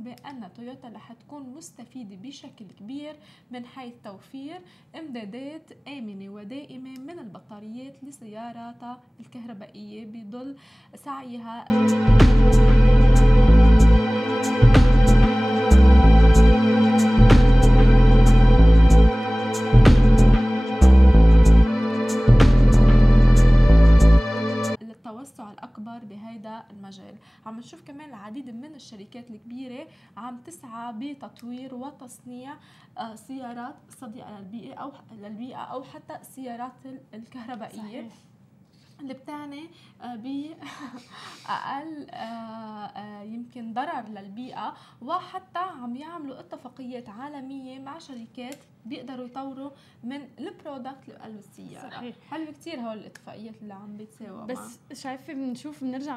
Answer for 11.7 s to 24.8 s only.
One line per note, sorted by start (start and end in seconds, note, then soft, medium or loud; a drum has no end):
11.70 24.76 A2 medium
11.70 24.76 A3 medium
11.70 24.76 C4 medium
11.70 24.76 B4 medium
11.70 21.74 G5 medium
11.88 shaker medium
12.07 12.50 E1 loud
12.07 mid tom medium
12.20 kick loud
12.20 snare medium
12.52 13.45 E1 loud
12.52 shaker medium
13.16 shaker medium
13.48 13.76 A1 loud
13.79 13.96 A1 medium
13.79 shaker medium
14.44 shaker medium
14.62 14.75 E1 loud
14.62 mid tom medium
14.75 15.04 E1 medium
14.75 kick loud
14.75 snare medium
15.07 15.24 E1 loud
15.07 shaker medium
15.71 16.00 C2 medium
15.71 shaker medium
16.03 16.32 A1 loud
16.35 16.51 A1 medium
16.35 shaker medium
16.99 shaker medium
17.18 17.60 E1 loud
17.18 mid tom medium
17.31 kick loud
17.31 snare medium
17.62 18.56 E1 loud
17.62 shaker medium
18.27 shaker medium
18.58 18.87 A1 loud
18.90 19.07 A1 loud
18.90 shaker medium
19.54 shaker medium
19.73 19.86 E1 loud
19.73 mid tom medium
19.86 20.15 E1 medium
19.86 kick loud
19.86 snare medium
20.18 20.34 E1 medium
20.18 shaker medium
20.82 21.10 C2 loud
20.82 shaker medium
21.14 21.42 A1 loud
21.45 21.62 A1 medium
21.45 shaker medium
21.70 24.76 D5 medium
22.09 shaker soft
22.28 22.70 E1 loud
22.28 mid tom medium
22.41 kick loud
22.41 snare medium
22.73 23.66 E1 loud
22.73 shaker soft
23.37 shaker medium
23.69 23.98 A1 loud
24.00 24.17 A1 loud
24.00 shaker medium
24.64 shaker medium